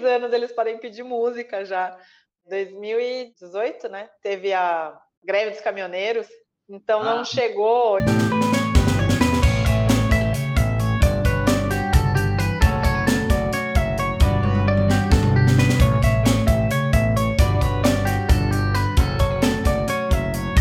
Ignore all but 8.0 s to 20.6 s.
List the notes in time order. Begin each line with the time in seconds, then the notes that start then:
Already playing: A2 E3 A3
8.06 A2 G4, snare
8.18 snare
8.31 A3 B4
8.41 snare
8.52 C#5, snare
8.75 G1 G4 B4, kick, snare
8.87 snare
8.97 E3 C#5
9.09 snare
9.20 E2 B4, snare
9.33 snare
9.42 A1 A2 C#4 C#5, kick, crash
9.65 A1 C#5 E5, kick, closed hi-hat
9.86 A3 C#5, snare, closed hi-hat
10.09 A1 E4 E5, kick, snare, closed hi-hat
10.21 G4
10.32 C#3 C#5, closed hi-hat
10.55 A1 B2 E5, kick, closed hi-hat
10.77 A2 C#5, closed hi-hat
10.99 G1 G2 D4 D5, kick, closed hi-hat
11.25 G1 B4 C#5, kick, closed hi-hat
11.47 G3 D5, snare, closed hi-hat
11.71 F#4 G4, snare, closed hi-hat
11.92 G1 C#3 A4, kick, closed hi-hat
12.15 D3 G4, closed hi-hat
12.37 E3 B4, closed hi-hat
12.60 F#1 F#3 A3 C#4 F#4 A4 C#5, kick, closed hi-hat
12.82 F#1 A4 C#5, kick, closed hi-hat
12.95 B4
13.07 A3 A4, snare, closed hi-hat
13.30 F#1 F#4 D5, kick, snare, closed hi-hat
13.53 C#4 C#5, closed hi-hat
13.75 F#1 F#3 E5, kick, closed hi-hat
13.98 C#5, closed hi-hat
14.20 G1 G2 G3 D4 F#4 B4 D5, kick, closed hi-hat
14.42 G1 B4 C#5, high tom
14.55 high tom
14.66 G3 D5
14.77 mid tom
14.88 F#4 G4, snare
15.10 G1 D4 A4, kick, snare
15.23 mid tom
15.33 D3 G4
15.47 snare
15.58 B4, snare
15.69 snare
15.77 A1 A2 C#4, kick, closed hi-hat
15.81 C#5
16.02 A1 C#5 E5, kick, snare, closed hi-hat
16.23 A3 C#5, snare, closed hi-hat
16.47 A1 G4 E5, kick, closed hi-hat
16.70 C#3 C#5, closed hi-hat
16.93 A1 B2 E5, kick, closed hi-hat
17.16 A2 C#5, closed hi-hat
17.38 G1 G2 G3 D4 F#4 B4 D5, kick, closed hi-hat
17.61 G1 B4 C#5, kick, closed hi-hat
17.84 G3 D5, snare, closed hi-hat
18.05 F#4 G4, snare, closed hi-hat
18.29 G1 D4 A4, kick, closed hi-hat
18.50 D3 G4, closed hi-hat
18.75 B4, snare, closed hi-hat
18.97 F#1 F#3 C#4 A4, kick, closed hi-hat
19.19 F#1 A4 C#5, kick, closed hi-hat
19.31 B4
19.42 A3 A4, snare, closed hi-hat
19.64 F#1 F#4 D5, kick, snare, closed hi-hat
19.88 C#4 C#5, closed hi-hat
20.10 F#1 F#3 E5, kick, closed hi-hat
20.34 C#5, closed hi-hat
20.55 G1 G2 D4, kick, closed hi-hat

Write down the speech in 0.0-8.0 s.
anos eles podem pedir música já. 2018, né? Teve a greve dos caminhoneiros, então ah. não chegou